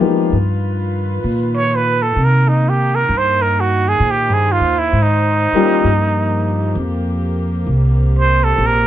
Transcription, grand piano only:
Already playing: G#3 C4 D4 G#4
0.00 F3 A#3 B3 D#4 G4
5.54 G3 A#3 C#4 F4 G4

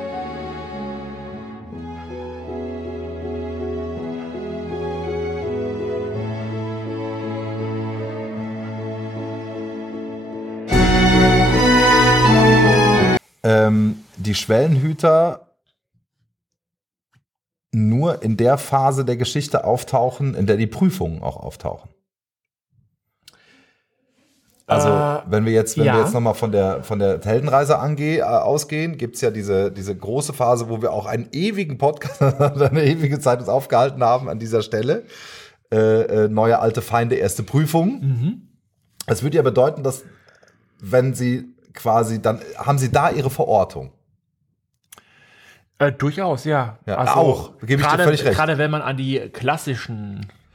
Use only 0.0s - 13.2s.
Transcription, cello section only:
0.13 D#2
0.73 C#2
1.33 A2
1.73 E2
5.44 G#2
6.16 A2
10.72 F#3
11.53 B3
12.28 A3
12.64 G#3
13.02 F#3

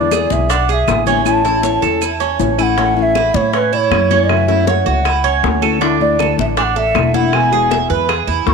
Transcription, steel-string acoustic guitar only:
Already playing: G#3 B3 E4
0.11 D3 G#3 B3 E4
0.49 muted steel-string acoustic guitar stroke
0.87 D3 G#3 B3 E4
1.06 D3 G#3 B3 E4
1.25 E3 A3 C#4 E4
1.44 A3 C#4 E4
1.64 E3 A3 C#4 E4
2.02 muted steel-string acoustic guitar stroke
2.39 E3 A3 C#4 E4
2.58 A3 C#4 E4
2.77 E3 A3 C#4 E4
2.96 A3 C#4 E4
3.16 E3 A3 C#4 E4
3.54 muted steel-string acoustic guitar stroke
3.91 E3 A3 C#4 E4
4.10 A3 C#4 E4
4.29 C#3 E3 A3 C#4 F#4
4.48 E3 A3 C#4 F#4
4.67 E3 A3 C#4
5.05 muted steel-string acoustic guitar stroke
5.43 E3 A3 C#4 F#4
5.62 E3 A3 C#4 F#4
5.81 D3 A3 D4 E4
6.00 A3 D4 E4
6.19 D3 E4
6.57 muted steel-string acoustic guitar stroke
6.96 D3 A3 D4 E4
7.14 A3 D4 E4
7.33 B2 E3 G#3 B3 F#4
7.52 E3 G#3 B3 F#4
7.71 E3 G#3 B3 F#4
8.09 muted steel-string acoustic guitar stroke
8.47 E3 G#3 B3 F#4

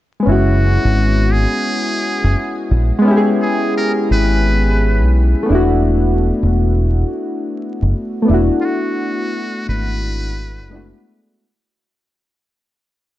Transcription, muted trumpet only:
0.28 F#4
1.33 G#4
3.42 G#4
3.77 A#4
4.12 B4
8.61 F4
8.65 F#4
9.70 B4

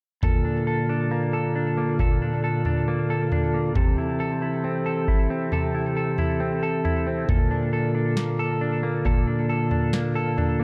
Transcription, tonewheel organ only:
0.23 D3 A#3 F4 A4
2.00 A4
3.76 E3 C4 G4 A4
7.30 D3 A#3 F4

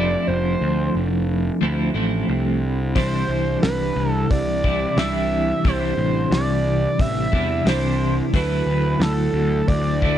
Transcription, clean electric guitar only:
Already playing: F3 A3 C4 E4
1.61 F3 A3 C4 E4
1.94 F3 A3 C4 E4
2.95 C3 E3 G3 D4 E4
4.64 C3 E3 G3 D4 E4
4.97 C3 E3 G3 D4 E4
5.65 C3 E3 G3 D4 E4
7.32 C3 E3 G3 D4 E4
7.65 C3 E3 G3 D4 E4
8.34 D3 F#3 A3 E4
10.02 D3 F#3 A3 E4

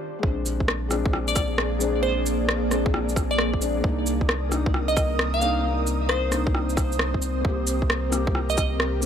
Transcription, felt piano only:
Already playing: D4 F4 G4
0.19 G#3 C4
0.27 D4
0.89 G#3 C4 D4
1.79 G#3 C4 D4
2.00 G#3 C4
2.08 D4
2.69 G#3 C4 D4
3.59 G#3 C4 D4
3.80 A#3 D4
3.88 D#4
4.49 A#3 D4
4.53 D#4
5.39 A#3 D4
5.44 D#4
5.60 A#3 D4
5.68 D#4
6.30 A#3 D4 D#4
7.41 A#3 C4
7.48 G4
8.10 A#3 C4 G4
9.00 A#3 C4

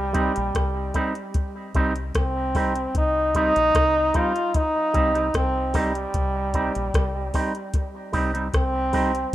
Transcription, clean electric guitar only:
0.13 G3 C4 D#4
0.94 G3 C4 D#4
1.75 G3 C4 D#4
2.55 G3 C4 D#4
3.35 G3 C4 D#4
4.14 G3 C4 D#4
4.94 G3 C4 D#4
5.15 G3 C4 D#4
5.74 G3 C4 D#4
6.54 G3 C4 D#4
7.34 G3 C4 D#4
8.13 G3 C4 D#4
8.34 G3 C4 D#4
8.93 G3 C4 D#4

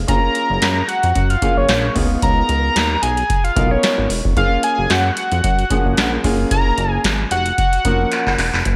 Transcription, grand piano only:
0.07 A#3 C#4 F4 G#4
1.42 A#3 C#4 F4 G#4
1.95 B3 D#4 F4 G#4
3.56 B3 D#4 F4 A#4
4.36 A#3 C#4 F4 G#4
5.70 F3 A#3 C#4 G#4
6.24 A#3 C#4 F4 G#4
7.84 F3 A#3 C#4 A#4

